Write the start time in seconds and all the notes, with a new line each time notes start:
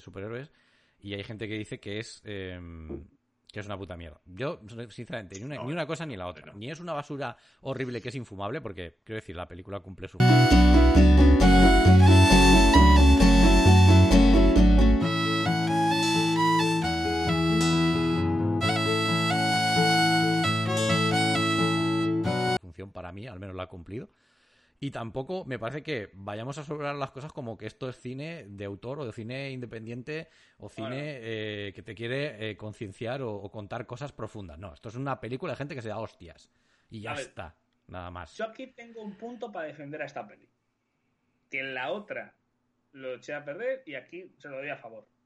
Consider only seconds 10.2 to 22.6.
Already playing: B2 F#5
10.28 B3 D4 E4 F#4
10.50 B1 B2 F#3 B3 D4 F#4
10.73 B3 D4 E4 F#4
10.95 C#2 F#3 B3 D4 F#4
11.17 B3 C#4 D4 F#4
11.40 F#1 F#2 C#3 F#3 A3 C#4 F#4 F#5
11.62 F#3 A3 C#4 E4 F#4
11.85 F#2 F#3 A3 C#4 F#4
12.01 G#5
12.06 A3 C#4 E4 F#4 A5
12.11 F#3
12.30 F#1 F#2 C#3 F#3 A3 C#4 F#4
12.53 F#3 A3 C#4 E4 F#4
12.73 C#2 F#3 A3 C#4 D4 B5
12.78 F#4
12.97 A3 C#4 F#4 A5
13.01 F#3
13.19 F#1 F#2 C#3 F#3 A3 C#4 F#4 A5
13.42 F#3 A3 C#4 E4 F#4
13.65 F#2 F#3 A3 C#4 F#4
13.87 F#3 A3 C#4 E4 F#4
14.10 F#1 F#2 C#3 F#3 A3 C#4 F#4
14.33 F#3 A3 C#4 E4 F#4
14.56 G#1 F#3 A3 C#4 D4 F#4
14.78 F#3 A3 C#4 F#4
15.01 A2 E3 C#4 E4 A4 E5
15.25 A4
15.46 E3 E4 F#5
15.69 C#4 G#5
15.91 C#4 A5
16.03 E4
16.14 E3 A4
16.37 E4 B5
16.59 A4 A5
16.83 E2 E4 F#5
17.05 G#4
17.27 E3 E4 E5
17.49 A3
17.61 B3
17.73 E4
17.93 B2 G#4
18.16 F#2
18.39 G#2
18.61 A2 E3 C#4 E4 A4 E5
18.69 F#5
18.76 E5
18.86 A4
19.08 E3 E4
19.30 C#4 F#5
19.53 E4
19.76 E3 A4
19.99 E4
20.22 A4
20.44 A2 E4 E5
20.67 F#4 C#5
20.77 A4
20.88 E3 E4 E5
21.12 C#4 F#5
21.35 E4 E5
21.58 E3 A4
21.80 E4
22.03 A4
22.24 B2 F#3 D4 F#4 B4 F#5
22.47 B4